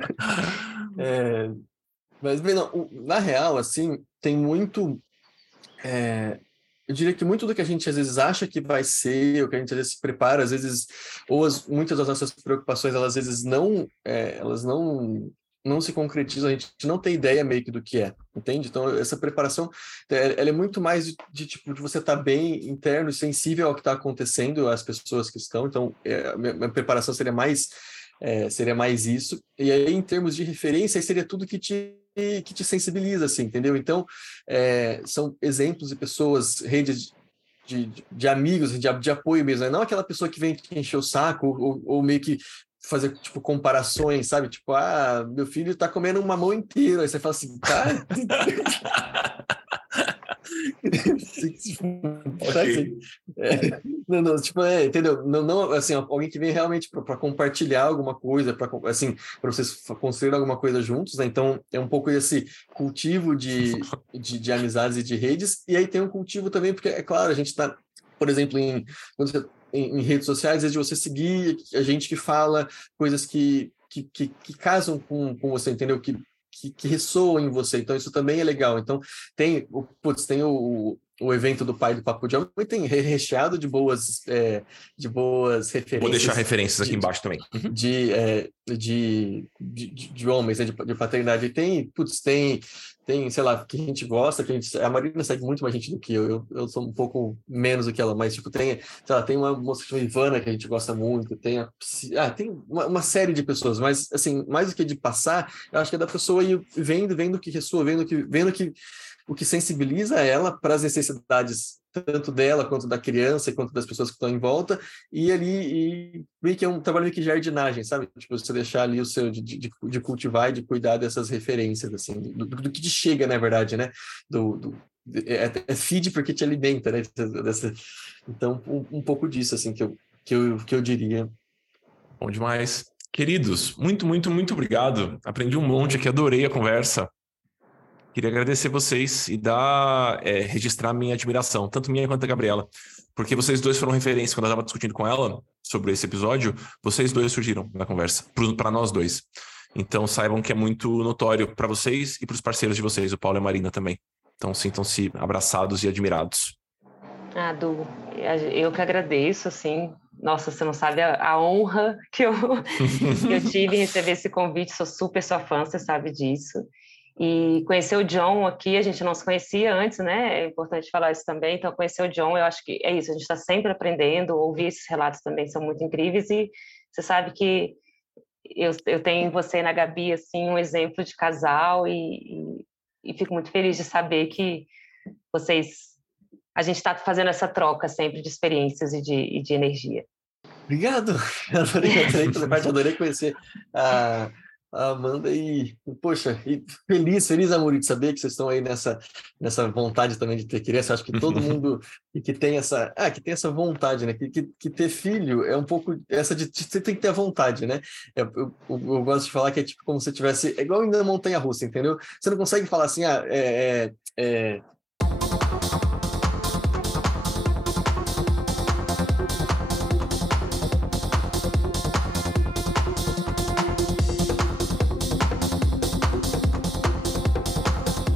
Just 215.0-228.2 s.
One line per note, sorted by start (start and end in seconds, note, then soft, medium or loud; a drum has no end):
215.00 223.98 F3 medium
215.00 215.07 F3 medium
215.00 217.48 A3 medium
215.00 kick loud
215.00 closed hi-hat medium
215.00 tambourine soft
215.11 215.17 F1 medium
215.21 215.27 F1 loud
215.21 215.25 F4 medium
215.21 open hi-hat loud
215.21 tambourine medium
215.31 215.37 F1 loud
215.31 215.36 F3 medium
215.31 closed hi-hat medium
215.31 tambourine soft
215.42 kick loud
215.42 clap loud
215.42 closed hi-hat medium
215.42 tambourine soft
215.52 215.58 F#1 medium
215.52 215.58 F#4 medium
215.62 215.68 F2 medium
215.62 open hi-hat loud
215.62 tambourine loud
215.72 215.78 F2 medium
215.72 215.77 D#3 medium
215.72 closed hi-hat medium
215.72 tambourine medium
215.82 215.87 F3 medium
215.82 kick loud
215.82 closed hi-hat medium
215.82 tambourine soft
215.93 215.99 F1 medium
216.03 216.09 F1 medium
216.03 216.05 F3 medium
216.03 open hi-hat loud
216.03 tambourine medium
216.13 216.19 F1 loud
216.13 closed hi-hat medium
216.13 tambourine soft
216.23 216.30 F3 medium
216.23 kick loud
216.23 clap loud
216.23 closed hi-hat medium
216.23 tambourine soft
216.33 216.40 F1 medium
216.44 216.50 F1 loud
216.44 216.48 F4 medium
216.44 open hi-hat loud
216.44 tambourine loud
216.54 216.60 F1 medium
216.54 216.58 F3 medium
216.54 closed hi-hat medium
216.54 tambourine soft
216.64 kick loud
216.64 closed hi-hat medium
216.64 tambourine soft
216.74 216.80 F1 medium
216.74 216.81 F#4 medium
216.74 clap soft
216.84 216.91 F1 loud
216.84 open hi-hat loud
216.84 tambourine medium
216.95 217.01 F1 medium
216.95 216.99 D#3 medium
216.95 closed hi-hat medium
216.95 tambourine soft
217.05 217.09 F3 medium
217.05 kick loud
217.05 clap loud
217.05 closed hi-hat medium
217.05 tambourine soft
217.15 217.21 F1 medium
217.25 217.31 F1 medium
217.25 217.28 F3 medium
217.25 open hi-hat loud
217.25 tambourine loud
217.35 217.42 F1 medium
217.35 closed hi-hat medium
217.35 tambourine medium
217.46 220.74 C4 medium
217.46 217.52 F4 medium
217.46 kick loud
217.46 closed hi-hat medium
217.46 tambourine soft
217.56 217.62 F1 medium
217.66 217.72 F1 loud
217.66 217.70 F4 medium
217.66 open hi-hat loud
217.66 tambourine medium
217.76 217.82 F1 loud
217.76 217.81 F3 medium
217.76 closed hi-hat medium
217.76 tambourine medium
217.87 kick loud
217.87 clap loud
217.87 closed hi-hat medium
217.87 tambourine soft
217.97 218.03 F1 medium
217.97 218.03 F#4 medium
218.06 218.13 F1 loud
218.06 open hi-hat loud
218.06 tambourine medium
218.17 218.23 F1 loud
218.17 218.21 D#3 medium
218.17 closed hi-hat medium
218.17 tambourine medium
218.27 218.32 F3 medium
218.27 kick loud
218.27 closed hi-hat medium
218.27 tambourine soft
218.38 218.44 F1 medium
218.47 218.54 F1 medium
218.47 218.50 F3 medium
218.47 open hi-hat loud
218.47 tambourine medium
218.58 218.64 F1 loud
218.58 closed hi-hat medium
218.58 tambourine medium
218.68 218.75 F4 medium
218.68 kick loud
218.68 clap loud
218.68 closed hi-hat medium
218.78 218.84 F#1 medium
218.89 218.95 F2 medium
218.89 218.93 F4 medium
218.89 open hi-hat loud
218.89 tambourine medium
218.99 219.05 F2 medium
218.99 219.03 F3 medium
218.99 closed hi-hat medium
218.99 tambourine medium
219.09 kick loud
219.09 closed hi-hat medium
219.09 tambourine soft
219.19 219.25 F1 medium
219.19 219.26 F#4 medium
219.29 219.35 F1 loud
219.29 open hi-hat loud
219.29 tambourine medium
219.40 219.46 F1 medium
219.40 219.44 D#3 medium
219.40 closed hi-hat medium
219.40 tambourine medium
219.50 219.54 F3 medium
219.50 kick loud
219.50 clap loud
219.50 closed hi-hat medium
219.50 tambourine soft
219.60 219.66 F1 medium
219.70 219.76 F1 loud
219.70 219.73 F3 medium
219.70 open hi-hat loud
219.70 tambourine medium
219.80 219.86 F1 medium
219.80 closed hi-hat medium
219.80 tambourine soft
219.91 219.97 F4 medium
219.91 kick loud
219.91 closed hi-hat medium
219.91 tambourine soft
220.01 220.07 F1 medium
220.01 clap soft
220.11 220.17 F1 loud
220.11 220.15 F4 medium
220.11 open hi-hat loud
220.11 tambourine medium
220.21 220.27 F1 loud
220.21 220.25 F3 medium
220.21 closed hi-hat medium
220.21 tambourine soft
220.31 kick loud
220.31 clap loud
220.31 closed hi-hat medium
220.31 tambourine soft
220.42 220.48 F1 medium
220.42 220.48 F#4 medium
220.51 220.58 F1 medium
220.51 open hi-hat loud
220.51 tambourine loud
220.62 220.68 F1 medium
220.62 220.66 D#3 medium
220.62 closed hi-hat medium
220.62 tambourine medium
220.72 220.76 F3 medium
220.72 224.01 F4 medium
220.72 kick loud
220.72 closed hi-hat medium
220.72 tambourine soft
220.82 220.88 F1 medium
220.93 220.99 F1 loud
220.93 220.95 F3 medium
220.93 open hi-hat medium
220.93 tambourine medium
221.03 221.09 F1 medium
221.03 closed hi-hat medium
221.03 tambourine soft
221.13 221.19 F4 medium
221.13 kick loud
221.13 clap loud
221.13 closed hi-hat medium
221.13 tambourine soft
221.23 221.29 F1 medium
221.33 221.40 F1 loud
221.33 221.38 F4 medium
221.33 open hi-hat loud
221.33 tambourine medium
221.44 221.50 F1 medium
221.44 221.48 F3 medium
221.44 closed hi-hat medium
221.44 tambourine soft
221.54 kick loud
221.54 closed hi-hat medium
221.54 tambourine soft
221.64 221.70 F1 medium
221.64 221.71 F#4 medium
221.74 221.80 F1 loud
221.74 open hi-hat loud
221.74 tambourine medium
221.84 221.91 F1 loud
221.84 221.89 D#3 medium
221.84 closed hi-hat medium
221.84 tambourine medium
221.95 221.99 F3 medium
221.95 kick loud
221.95 clap loud
221.95 closed hi-hat medium
221.95 tambourine soft
222.05 222.11 F#1 medium
222.15 222.21 F2 medium
222.15 222.18 F3 medium
222.15 open hi-hat loud
222.15 tambourine medium
222.25 222.31 F2 medium
222.25 closed hi-hat medium
222.25 tambourine medium
222.35 222.42 F4 medium
222.35 kick loud
222.35 closed hi-hat medium
222.35 tambourine soft
222.46 222.52 F1 medium
222.56 222.62 F1 loud
222.56 222.60 F4 medium
222.56 open hi-hat loud
222.56 tambourine loud
222.66 222.72 F1 medium
222.66 222.70 F3 medium
222.66 closed hi-hat medium
222.66 tambourine medium
222.76 kick loud
222.76 clap loud
222.76 closed hi-hat medium
222.76 tambourine soft
222.87 222.93 F1 medium
222.87 222.93 F#4 medium
222.97 223.03 F1 loud
222.97 open hi-hat loud
222.97 tambourine medium
223.07 223.13 F1 medium
223.07 223.11 D#3 medium
223.07 open hi-hat medium
223.07 tambourine soft
223.17 223.21 F3 medium
223.17 closed hi-hat medium
223.17 tambourine soft
223.17 swell medium
223.27 223.33 F1 medium
223.27 clap soft
223.38 223.44 F1 loud
223.38 223.40 F3 medium
223.38 open hi-hat loud
223.38 tambourine medium
223.48 223.54 F1 loud
223.48 closed hi-hat medium
223.48 tambourine medium
223.58 223.62 F3 medium
223.58 clap loud
223.58 closed hi-hat medium
223.58 tambourine soft
223.68 223.74 F1 medium
223.78 223.84 F1 medium
223.78 223.85 F4 medium
223.78 open hi-hat loud
223.78 tambourine medium
223.89 223.95 F1 medium
223.89 223.93 F3 medium
223.89 closed hi-hat medium
223.89 tambourine medium
223.99 228.15 F3 medium
223.99 224.03 F3 medium
223.99 228.15 C4 medium
223.99 kick loud
223.99 closed hi-hat medium
223.99 crash medium
223.99 tambourine soft
224.09 224.15 F1 medium
224.09 high bongo soft
224.19 224.25 F1 loud
224.19 224.23 F3 loud
224.19 open hi-hat loud
224.19 tambourine medium
224.29 224.35 F1 loud
224.29 closed hi-hat medium
224.29 tambourine medium
224.29 high bongo medium
224.40 224.46 F4 medium
224.40 kick loud
224.40 clap loud
224.40 closed hi-hat medium
224.40 tambourine soft
224.50 224.56 F1 medium
224.60 224.66 F1 loud
224.60 224.64 F4 medium
224.60 open hi-hat loud
224.60 tambourine medium
224.60 high bongo soft
224.70 224.76 F1 loud
224.70 224.74 F3 medium
224.70 closed hi-hat medium
224.70 tambourine medium
224.80 kick loud
224.80 closed hi-hat medium
224.80 tambourine soft
224.80 high bongo medium
224.91 224.97 F1 medium
224.91 224.97 F#4 medium
225.01 225.07 F1 medium
225.01 open hi-hat loud
225.01 tambourine medium
225.11 225.17 F1 medium
225.11 225.15 D#3 medium
225.11 closed hi-hat medium
225.11 tambourine medium
225.11 high bongo soft
225.21 225.25 F3 medium
225.21 kick loud
225.21 clap loud
225.21 closed hi-hat medium
225.31 225.37 F#1 medium
225.31 high bongo medium
225.42 225.48 F2 loud
225.42 225.46 F3 loud
225.42 open hi-hat loud
225.42 tambourine medium
225.51 225.58 F2 medium
225.51 closed hi-hat medium
225.51 tambourine medium
225.62 225.68 F4 medium
225.62 kick loud
225.62 closed hi-hat medium
225.62 tambourine soft
225.62 high bongo soft
225.72 225.78 F1 medium
225.82 225.88 F1 loud
225.82 225.87 F4 medium
225.82 open hi-hat loud
225.82 tambourine loud
225.82 high bongo medium
225.93 225.99 F1 loud
225.93 225.97 F3 medium
225.93 closed hi-hat medium
225.93 tambourine medium
226.02 kick loud
226.02 clap loud
226.02 closed hi-hat medium
226.02 tambourine soft
226.13 226.19 F1 medium
226.13 226.19 F#4 medium
226.13 high bongo soft
226.23 226.29 F1 loud
226.23 open hi-hat loud
226.23 tambourine medium
226.33 226.40 F1 loud
226.33 226.38 D#3 medium
226.33 closed hi-hat medium
226.33 tambourine medium
226.33 high bongo medium
226.43 226.48 F3 medium
226.43 kick loud
226.43 closed hi-hat medium
226.43 tambourine soft
226.54 226.60 F1 medium
226.54 clap soft
226.64 226.70 F1 loud
226.64 226.68 F3 loud
226.64 open hi-hat loud
226.64 tambourine medium
226.64 high bongo soft
226.74 226.80 F1 loud
226.74 closed hi-hat medium
226.74 tambourine medium
226.84 226.91 F4 medium
226.84 kick loud
226.84 clap loud
226.84 closed hi-hat medium
226.84 tambourine soft
226.84 high bongo medium
226.95 227.01 F1 medium
227.05 227.11 F1 loud
227.05 227.09 F4 medium
227.05 open hi-hat loud
227.05 tambourine loud
227.15 227.21 F1 medium
227.15 227.19 F3 medium
227.15 closed hi-hat medium
227.15 tambourine medium
227.15 high bongo soft
227.25 kick loud
227.25 closed hi-hat medium
227.25 tambourine soft
227.35 227.42 F1 medium
227.35 227.42 F#4 medium
227.35 high bongo medium
227.46 227.52 F1 medium
227.46 open hi-hat loud
227.46 tambourine loud
227.56 227.62 F1 loud
227.56 227.60 D#3 medium
227.56 closed hi-hat medium
227.56 tambourine medium
227.66 227.70 F3 medium
227.66 kick loud
227.66 clap loud
227.66 closed hi-hat medium
227.66 tambourine soft
227.66 high bongo soft
227.76 227.82 F1 medium
227.86 227.93 F1 loud
227.86 227.91 F3 loud
227.86 open hi-hat loud
227.86 tambourine loud
227.86 high bongo medium
227.97 228.03 F1 medium
227.97 closed hi-hat medium
227.97 tambourine medium
228.06 228.13 F4 medium
228.06 kick loud
228.06 closed hi-hat medium
228.06 tambourine soft